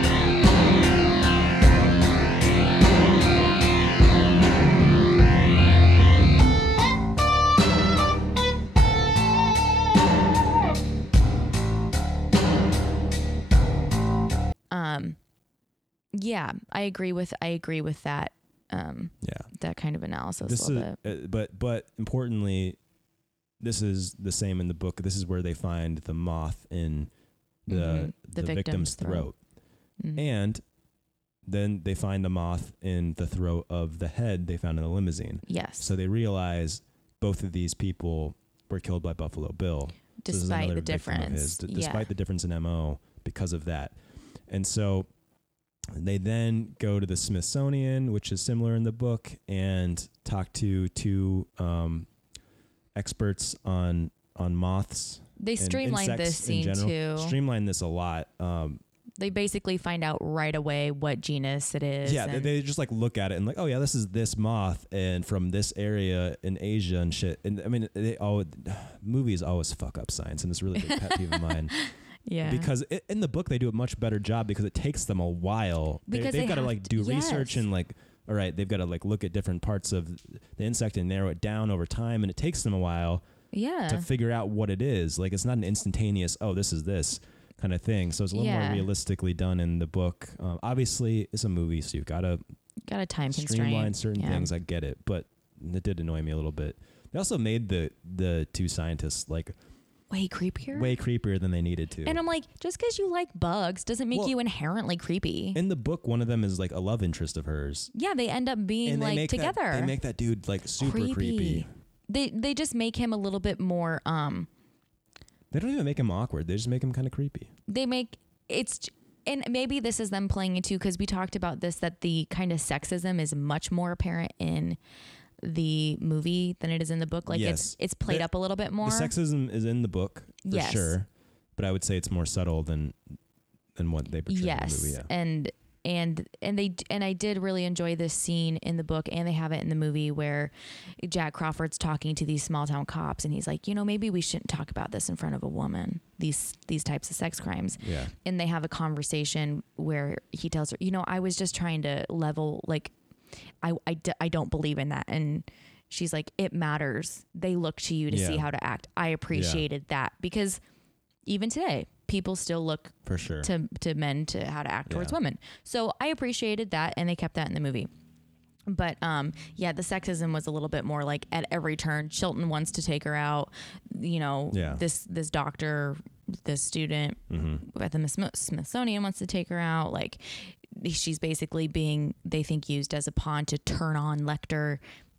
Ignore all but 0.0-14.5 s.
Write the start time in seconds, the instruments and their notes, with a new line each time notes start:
Already playing: distorted electric guitar F2 C3 C4 F4, tonewheel organ F3 A3 C4 F4, lead electric guitar A5
0.03 picked electric bass D1, distorted electric guitar F3, closed hi-hat
0.29 lead electric guitar G5
0.43 picked electric bass D1, distorted electric guitar C4, kick, snare, closed hi-hat
0.82 picked electric bass D1, distorted electric guitar F4, closed hi-hat
1.22 picked electric bass D1, distorted electric guitar C4, closed hi-hat
1.62 picked electric bass D1, distorted electric guitar F2, kick, closed hi-hat
2.01 picked electric bass D1, distorted electric guitar C3, closed hi-hat
2.41 picked electric bass D1, distorted electric guitar F3, closed hi-hat
2.81 picked electric bass D1, distorted electric guitar C4, kick, snare, closed hi-hat
3.20 picked electric bass D1, distorted electric guitar F4, closed hi-hat
3.60 picked electric bass D1, distorted electric guitar C4, closed hi-hat
4.00 picked electric bass D1, distorted electric guitar F2, kick, snare
4.39 picked electric bass D1, distorted electric guitar C3, snare
4.60 high tom
4.79 picked electric bass D1, distorted electric guitar F3, high tom
5.18 picked electric bass D1, distorted electric guitar C4, kick, mid tom
5.39 mid tom
5.58 picked electric bass D1, distorted electric guitar F4, mid tom
5.98 picked electric bass D1, distorted electric guitar C4, floor tom
6.19 floor tom
6.38 picked electric bass D1, lead electric guitar A4, kick, closed hi-hat
6.78 picked electric bass A1, lead electric guitar C5, closed hi-hat
7.17 picked electric bass D1, lead electric guitar D5, closed hi-hat
7.58 picked electric bass D1, lead electric guitar E5, snare, closed hi-hat
7.96 picked electric bass D1, lead electric guitar D5, closed hi-hat
8.37 lead electric guitar B4, closed hi-hat
8.76 picked electric bass D1, lead electric guitar A4, kick, closed hi-hat
9.16 picked electric bass A1, closed hi-hat
9.55 picked electric bass D1, closed hi-hat
9.94 picked electric bass D1, snare, closed hi-hat
10.35 picked electric bass D1, closed hi-hat
10.75 closed hi-hat
11.13 picked electric bass D1, kick, closed hi-hat
11.53 picked electric bass A1, closed hi-hat
11.93 picked electric bass D1, closed hi-hat
12.33 picked electric bass D1, snare, closed hi-hat
12.72 picked electric bass D1, closed hi-hat
13.12 closed hi-hat
13.51 picked electric bass D1, kick, closed hi-hat
13.91 picked electric bass A1, closed hi-hat
14.30 picked electric bass D1, closed hi-hat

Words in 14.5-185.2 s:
Um, yeah, I agree with I agree with that um, Yeah. that kind of analysis this a is bit. uh, but but importantly this is the same in the book this is where they find the moth in the Mhm. the, The victim's, victim's throat. throat, Mhm. and then they find the moth in the throat of the head they found in the limousine yes. so they realize both of these people were killed by buffalo bill So despite another the difference. his, d- yeah. despite the difference in mo because of that and so they then go to the Smithsonian, which is similar in the book, and talk to two um, experts on on moths. they streamlined this scene too. Streamlined this a lot. Um, they basically find out right away what genus it is. yeah, they, they just like look at it and like, oh yeah, this is this moth, and from this area in Asia and shit. And I mean, they all movies always fuck up science, and it's a really big pet peeve of mine. yeah. because it, in the book they do a much better job because it takes them a while. Because they've they got to have like do research and like, all right, they've got to like look at different parts of the insect and narrow it down over time, and it takes them a while yeah. to figure out what it is. Like it's not an instantaneous, oh, this is this kind of thing. So it's a little Yeah. more realistically done in the book. Um, obviously, it's a movie, so you've got to Got a time streamline constraint. certain Yeah. things. I get it, but it did annoy me a little bit. They also made the the two scientists like Way creepier. way creepier than they needed to. and I'm like, just because you like bugs doesn't make Well, you inherently creepy. in the book, one of them is like a love interest of hers. yeah, they end up being and like together. That, they make that dude like super creepy. They they just make him a little bit more. Um, They don't even make him awkward. They just make him kind of creepy. they make it's and maybe this is them playing it too because we talked about this that the kind of sexism is much more apparent in the movie than it is in the book like Yes. it's it's played The- up a little bit more The sexism is in the book for Yes. sure, but I would say it's more subtle than than what they portray yes in the movie. Yeah. and and and they and I did really enjoy this scene in the book and they have it in the movie where Jack Crawford's talking to these small town cops and he's like you know maybe we shouldn't talk about this in front of a woman these these types of sex crimes yeah. and they have a conversation where he tells her, you know, I was just trying to level, like, I, I, d- I don't believe in that. And she's like, it matters. They look to you to see how to act. I appreciated that because even today, people still look For sure. to, to men to how to act towards women. So I appreciated that. And they kept that in the movie. But um, yeah, the sexism was a little bit more like at every turn. Chilton wants to take her out. You know, Yeah. this this doctor, this student Mm-hmm. at the Smithsonian wants to take her out. Like she's basically being they think used as a pawn to turn on Lecter.